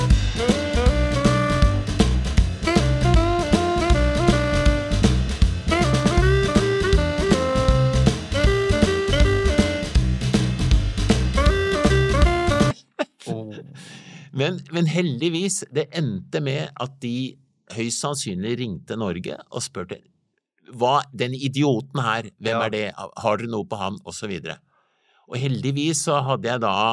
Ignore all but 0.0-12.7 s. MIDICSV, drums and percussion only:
0, 0, Header, 1, 2, 480
1, 0, Start_track
1, 0, Tempo, 378549
1, 134, Time_signature, 4, 2, 24, 8
1, 16111, End_track
2, 0, Start_track
2, 0, Title_t, "Drums"
2, 128, Note_on_c, 9, 49, 92
2, 134, Note_on_c, 9, 36, 97
2, 139, Note_on_c, 9, 38, 29
2, 255, Note_off_c, 9, 49, 0
2, 260, Note_off_c, 9, 36, 0
2, 266, Note_off_c, 9, 38, 0
2, 459, Note_on_c, 9, 51, 61
2, 470, Note_on_c, 9, 38, 34
2, 586, Note_off_c, 9, 51, 0
2, 597, Note_off_c, 9, 38, 0
2, 613, Note_on_c, 9, 51, 87
2, 624, Note_on_c, 9, 38, 108
2, 739, Note_off_c, 9, 51, 0
2, 751, Note_off_c, 9, 38, 0
2, 929, Note_on_c, 9, 51, 61
2, 941, Note_on_c, 9, 38, 33
2, 1056, Note_off_c, 9, 51, 0
2, 1067, Note_off_c, 9, 38, 0
2, 1091, Note_on_c, 9, 51, 82
2, 1095, Note_on_c, 9, 36, 102
2, 1102, Note_on_c, 9, 38, 34
2, 1217, Note_off_c, 9, 51, 0
2, 1222, Note_off_c, 9, 36, 0
2, 1229, Note_off_c, 9, 38, 0
2, 1415, Note_on_c, 9, 51, 54
2, 1426, Note_on_c, 9, 38, 29
2, 1542, Note_off_c, 9, 51, 0
2, 1553, Note_off_c, 9, 38, 0
2, 1578, Note_on_c, 9, 51, 81
2, 1589, Note_on_c, 9, 38, 97
2, 1704, Note_off_c, 9, 51, 0
2, 1716, Note_off_c, 9, 38, 0
2, 1897, Note_on_c, 9, 51, 61
2, 1908, Note_on_c, 9, 38, 32
2, 2023, Note_off_c, 9, 51, 0
2, 2035, Note_off_c, 9, 38, 0
2, 2055, Note_on_c, 9, 51, 71
2, 2058, Note_on_c, 9, 36, 100
2, 2066, Note_on_c, 9, 38, 30
2, 2182, Note_off_c, 9, 51, 0
2, 2185, Note_off_c, 9, 36, 0
2, 2193, Note_off_c, 9, 38, 0
2, 2370, Note_on_c, 9, 51, 57
2, 2381, Note_on_c, 9, 38, 33
2, 2497, Note_off_c, 9, 51, 0
2, 2508, Note_off_c, 9, 38, 0
2, 2524, Note_on_c, 9, 51, 80
2, 2536, Note_on_c, 9, 38, 110
2, 2651, Note_off_c, 9, 51, 0
2, 2662, Note_off_c, 9, 38, 0
2, 2847, Note_on_c, 9, 51, 50
2, 2858, Note_on_c, 9, 38, 31
2, 2974, Note_off_c, 9, 51, 0
2, 2985, Note_off_c, 9, 38, 0
2, 3005, Note_on_c, 9, 51, 76
2, 3016, Note_on_c, 9, 36, 102
2, 3016, Note_on_c, 9, 38, 32
2, 3132, Note_off_c, 9, 51, 0
2, 3143, Note_off_c, 9, 36, 0
2, 3143, Note_off_c, 9, 38, 0
2, 3331, Note_on_c, 9, 51, 52
2, 3342, Note_on_c, 9, 38, 33
2, 3458, Note_off_c, 9, 51, 0
2, 3469, Note_off_c, 9, 38, 0
2, 3492, Note_on_c, 9, 51, 78
2, 3503, Note_on_c, 9, 38, 106
2, 3618, Note_off_c, 9, 51, 0
2, 3630, Note_off_c, 9, 38, 0
2, 3815, Note_on_c, 9, 51, 58
2, 3827, Note_on_c, 9, 38, 33
2, 3942, Note_off_c, 9, 51, 0
2, 3954, Note_off_c, 9, 38, 0
2, 3979, Note_on_c, 9, 51, 74
2, 3982, Note_on_c, 9, 36, 96
2, 3991, Note_on_c, 9, 38, 30
2, 4106, Note_off_c, 9, 51, 0
2, 4109, Note_off_c, 9, 36, 0
2, 4118, Note_off_c, 9, 38, 0
2, 4299, Note_on_c, 9, 51, 60
2, 4310, Note_on_c, 9, 38, 33
2, 4425, Note_off_c, 9, 51, 0
2, 4437, Note_off_c, 9, 38, 0
2, 4468, Note_on_c, 9, 51, 83
2, 4479, Note_on_c, 9, 38, 110
2, 4594, Note_off_c, 9, 51, 0
2, 4606, Note_off_c, 9, 38, 0
2, 4788, Note_on_c, 9, 51, 59
2, 4799, Note_on_c, 9, 38, 32
2, 4915, Note_off_c, 9, 51, 0
2, 4926, Note_off_c, 9, 38, 0
2, 4941, Note_on_c, 9, 51, 82
2, 4945, Note_on_c, 9, 36, 103
2, 4952, Note_on_c, 9, 38, 32
2, 5068, Note_off_c, 9, 51, 0
2, 5072, Note_off_c, 9, 36, 0
2, 5079, Note_off_c, 9, 38, 0
2, 5260, Note_on_c, 9, 51, 57
2, 5271, Note_on_c, 9, 38, 33
2, 5387, Note_off_c, 9, 51, 0
2, 5398, Note_off_c, 9, 38, 0
2, 5421, Note_on_c, 9, 51, 82
2, 5432, Note_on_c, 9, 38, 104
2, 5547, Note_off_c, 9, 51, 0
2, 5559, Note_off_c, 9, 38, 0
2, 5751, Note_on_c, 9, 51, 60
2, 5762, Note_on_c, 9, 38, 31
2, 5877, Note_off_c, 9, 51, 0
2, 5889, Note_off_c, 9, 38, 0
2, 5902, Note_on_c, 9, 51, 79
2, 5910, Note_on_c, 9, 36, 101
2, 5914, Note_on_c, 9, 38, 31
2, 6029, Note_off_c, 9, 51, 0
2, 6037, Note_off_c, 9, 36, 0
2, 6040, Note_off_c, 9, 38, 0
2, 6231, Note_on_c, 9, 51, 59
2, 6243, Note_on_c, 9, 38, 36
2, 6358, Note_off_c, 9, 51, 0
2, 6370, Note_off_c, 9, 38, 0
2, 6380, Note_on_c, 9, 51, 84
2, 6391, Note_on_c, 9, 38, 110
2, 6507, Note_off_c, 9, 51, 0
2, 6518, Note_off_c, 9, 38, 0
2, 6709, Note_on_c, 9, 51, 54
2, 6720, Note_on_c, 9, 38, 29
2, 6836, Note_off_c, 9, 51, 0
2, 6847, Note_off_c, 9, 38, 0
2, 6871, Note_on_c, 9, 36, 103
2, 6875, Note_on_c, 9, 51, 72
2, 6887, Note_on_c, 9, 38, 32
2, 6998, Note_off_c, 9, 36, 0
2, 7002, Note_off_c, 9, 51, 0
2, 7013, Note_off_c, 9, 38, 0
2, 7202, Note_on_c, 9, 51, 56
2, 7214, Note_on_c, 9, 38, 34
2, 7329, Note_off_c, 9, 51, 0
2, 7341, Note_off_c, 9, 38, 0
2, 7365, Note_on_c, 9, 38, 57
2, 7492, Note_off_c, 9, 38, 0
2, 7522, Note_on_c, 9, 38, 61
2, 7649, Note_off_c, 9, 38, 0
2, 7679, Note_on_c, 9, 38, 91
2, 7806, Note_off_c, 9, 38, 0
2, 7830, Note_on_c, 9, 36, 91
2, 7830, Note_on_c, 9, 51, 76
2, 7841, Note_on_c, 9, 38, 30
2, 7957, Note_off_c, 9, 36, 0
2, 7957, Note_off_c, 9, 51, 0
2, 7968, Note_off_c, 9, 38, 0
2, 8155, Note_on_c, 9, 51, 61
2, 8166, Note_on_c, 9, 38, 32
2, 8281, Note_off_c, 9, 51, 0
2, 8293, Note_off_c, 9, 38, 0
2, 8305, Note_on_c, 9, 51, 79
2, 8317, Note_on_c, 9, 38, 110
2, 8432, Note_off_c, 9, 51, 0
2, 8443, Note_off_c, 9, 38, 0
2, 8624, Note_on_c, 9, 51, 56
2, 8636, Note_on_c, 9, 38, 31
2, 8751, Note_off_c, 9, 51, 0
2, 8763, Note_off_c, 9, 38, 0
2, 8782, Note_on_c, 9, 51, 80
2, 8784, Note_on_c, 9, 36, 101
2, 8794, Note_on_c, 9, 38, 32
2, 8909, Note_off_c, 9, 51, 0
2, 8910, Note_off_c, 9, 36, 0
2, 8921, Note_off_c, 9, 38, 0
2, 9103, Note_on_c, 9, 51, 57
2, 9114, Note_on_c, 9, 38, 31
2, 9229, Note_off_c, 9, 51, 0
2, 9241, Note_off_c, 9, 38, 0
2, 9264, Note_on_c, 9, 51, 80
2, 9275, Note_on_c, 9, 38, 110
2, 9390, Note_off_c, 9, 51, 0
2, 9402, Note_off_c, 9, 38, 0
2, 9581, Note_on_c, 9, 51, 60
2, 9592, Note_on_c, 9, 38, 33
2, 9708, Note_off_c, 9, 51, 0
2, 9719, Note_off_c, 9, 38, 0
2, 9741, Note_on_c, 9, 51, 80
2, 9744, Note_on_c, 9, 36, 96
2, 9753, Note_on_c, 9, 38, 31
2, 9868, Note_off_c, 9, 51, 0
2, 9871, Note_off_c, 9, 36, 0
2, 9879, Note_off_c, 9, 38, 0
2, 10057, Note_on_c, 9, 51, 63
2, 10069, Note_on_c, 9, 38, 35
2, 10184, Note_off_c, 9, 51, 0
2, 10196, Note_off_c, 9, 38, 0
2, 10221, Note_on_c, 9, 51, 92
2, 10233, Note_on_c, 9, 38, 110
2, 10348, Note_off_c, 9, 51, 0
2, 10359, Note_off_c, 9, 38, 0
2, 10547, Note_on_c, 9, 51, 60
2, 10559, Note_on_c, 9, 38, 33
2, 10674, Note_off_c, 9, 51, 0
2, 10685, Note_off_c, 9, 38, 0
2, 10695, Note_on_c, 9, 51, 80
2, 10705, Note_on_c, 9, 36, 103
2, 10706, Note_on_c, 9, 38, 34
2, 10822, Note_off_c, 9, 51, 0
2, 10831, Note_off_c, 9, 36, 0
2, 10833, Note_off_c, 9, 38, 0
2, 11023, Note_on_c, 9, 51, 58
2, 11035, Note_on_c, 9, 38, 33
2, 11150, Note_off_c, 9, 51, 0
2, 11162, Note_off_c, 9, 38, 0
2, 11179, Note_on_c, 9, 51, 79
2, 11190, Note_on_c, 9, 38, 99
2, 11306, Note_off_c, 9, 51, 0
2, 11317, Note_off_c, 9, 38, 0
2, 11510, Note_on_c, 9, 51, 60
2, 11521, Note_on_c, 9, 38, 31
2, 11636, Note_off_c, 9, 51, 0
2, 11648, Note_off_c, 9, 38, 0
2, 11663, Note_on_c, 9, 51, 73
2, 11667, Note_on_c, 9, 36, 102
2, 11675, Note_on_c, 9, 38, 29
2, 11790, Note_off_c, 9, 51, 0
2, 11793, Note_off_c, 9, 36, 0
2, 11801, Note_off_c, 9, 38, 0
2, 11987, Note_on_c, 9, 51, 58
2, 11999, Note_on_c, 9, 38, 34
2, 12114, Note_off_c, 9, 51, 0
2, 12125, Note_off_c, 9, 38, 0
2, 12146, Note_on_c, 9, 51, 82
2, 12157, Note_on_c, 9, 38, 115
2, 12272, Note_off_c, 9, 51, 0
2, 12284, Note_off_c, 9, 38, 0
2, 12459, Note_on_c, 9, 51, 52
2, 12471, Note_on_c, 9, 38, 31
2, 12586, Note_off_c, 9, 51, 0
2, 12597, Note_off_c, 9, 38, 0
2, 12613, Note_on_c, 9, 51, 80
2, 12622, Note_on_c, 9, 36, 103
2, 12624, Note_on_c, 9, 38, 32
2, 12740, Note_off_c, 9, 51, 0
2, 12749, Note_off_c, 9, 36, 0
2, 12751, Note_off_c, 9, 38, 0
2, 12947, Note_on_c, 9, 51, 60
2, 12958, Note_on_c, 9, 38, 31
2, 13073, Note_off_c, 9, 51, 0
2, 13085, Note_off_c, 9, 38, 0
2, 13102, Note_on_c, 9, 51, 78
2, 13113, Note_on_c, 9, 38, 110
2, 13229, Note_off_c, 9, 51, 0
2, 13240, Note_off_c, 9, 38, 0
2, 13427, Note_on_c, 9, 51, 58
2, 13438, Note_on_c, 9, 38, 35
2, 13554, Note_off_c, 9, 51, 0
2, 13565, Note_off_c, 9, 38, 0
2, 13585, Note_on_c, 9, 36, 104
2, 13587, Note_on_c, 9, 51, 77
2, 13598, Note_on_c, 9, 38, 30
2, 13712, Note_off_c, 9, 36, 0
2, 13714, Note_off_c, 9, 51, 0
2, 13725, Note_off_c, 9, 38, 0
2, 13916, Note_on_c, 9, 51, 67
2, 13928, Note_on_c, 9, 38, 35
2, 14043, Note_off_c, 9, 51, 0
2, 14054, Note_off_c, 9, 38, 0
2, 14062, Note_on_c, 9, 51, 87
2, 14074, Note_on_c, 9, 38, 116
2, 14189, Note_off_c, 9, 51, 0
2, 14201, Note_off_c, 9, 38, 0
2, 14375, Note_on_c, 9, 51, 56
2, 14387, Note_on_c, 9, 38, 33
2, 14502, Note_off_c, 9, 51, 0
2, 14513, Note_off_c, 9, 38, 0
2, 14527, Note_on_c, 9, 51, 75
2, 14536, Note_on_c, 9, 36, 102
2, 14539, Note_on_c, 9, 38, 33
2, 14654, Note_off_c, 9, 51, 0
2, 14663, Note_off_c, 9, 36, 0
2, 14665, Note_off_c, 9, 38, 0
2, 14855, Note_on_c, 9, 51, 63
2, 14866, Note_on_c, 9, 38, 31
2, 14982, Note_off_c, 9, 51, 0
2, 14993, Note_off_c, 9, 38, 0
2, 15011, Note_on_c, 9, 51, 78
2, 15022, Note_on_c, 9, 38, 106
2, 15137, Note_off_c, 9, 51, 0
2, 15149, Note_off_c, 9, 38, 0
2, 15333, Note_on_c, 9, 51, 59
2, 15344, Note_on_c, 9, 38, 34
2, 15459, Note_off_c, 9, 51, 0
2, 15471, Note_off_c, 9, 38, 0
2, 15493, Note_on_c, 9, 51, 77
2, 15495, Note_on_c, 9, 36, 108
2, 15504, Note_on_c, 9, 38, 32
2, 15619, Note_off_c, 9, 51, 0
2, 15622, Note_off_c, 9, 36, 0
2, 15631, Note_off_c, 9, 38, 0
2, 15813, Note_on_c, 9, 51, 59
2, 15824, Note_on_c, 9, 38, 34
2, 15940, Note_off_c, 9, 51, 0
2, 15951, Note_off_c, 9, 38, 0
2, 15972, Note_on_c, 9, 51, 77
2, 15984, Note_on_c, 9, 38, 115
2, 16099, Note_off_c, 9, 51, 0
2, 16110, Note_off_c, 9, 38, 0
2, 16111, End_track
0, 0, End_of_file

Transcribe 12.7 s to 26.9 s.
Oh. Men, men heldigvis, det endte med at de høyst sannsynlig ringte Norge og spurte hva, den idioten her, hvem Ja. er det, har dere noe på han, og så videre. Og heldigvis så hadde jeg da